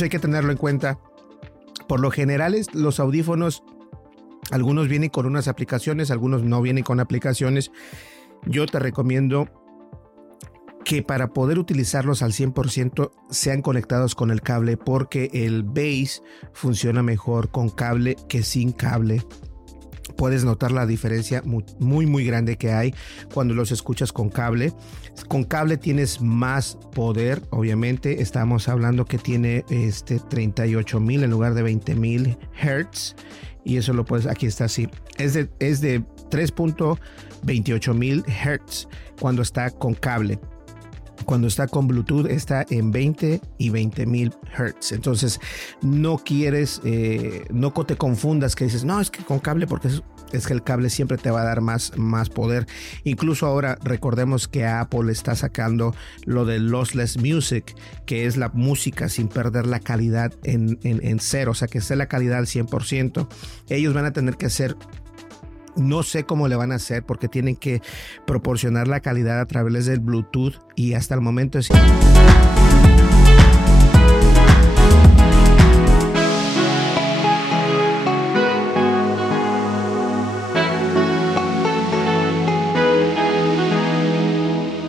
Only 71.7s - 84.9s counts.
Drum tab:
HH |-xox-xox-xox-xox|-xox-xox-xox-xox|----------------|----------------|
SH |xxxxxxxxxxxxxxxx|xxxxxxxxxxxxxxxx|----------------|----------------|
CP |----x-------x---|----x-------x---|----------------|----------------|
SD |----o-------o---|----o-------o---|----------------|----------------|
BD |o---o---o---o---|o---o---o---o---|----------------|----------------|

HH |----------------|----------------|
SH |----------------|----------------|
CP |----------------|----------------|
SD |----------------|----------------|
BD |----------------|----------------|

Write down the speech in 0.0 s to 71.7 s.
hay que tenerlo en cuenta por lo general los audífonos algunos vienen con unas aplicaciones, algunos no vienen con aplicaciones. Yo te recomiendo que para poder utilizarlos al 100% sean conectados con el cable porque el base funciona mejor con cable que sin cable puedes notar la diferencia muy, muy, grande que hay cuando los escuchas con cable. Con cable tienes más poder, obviamente. Estamos hablando que tiene este 38 mil en lugar de 20 mil hertz. Y eso lo puedes, aquí está así. Es de, es de 3.28 mil hertz cuando está con cable cuando está con Bluetooth está en 20 y 20 mil hertz. Entonces no quieres, eh, no te confundas que dices, no, es que con cable porque es, que el cable siempre te va a dar más, más poder. Incluso ahora recordemos que Apple está sacando lo de Lossless Music, que es la música sin perder la calidad en, en, en cero, o sea que esté la calidad al 100%. Ellos van a tener que hacer no sé cómo le van a hacer porque tienen que proporcionar la calidad a través del Bluetooth y hasta el momento es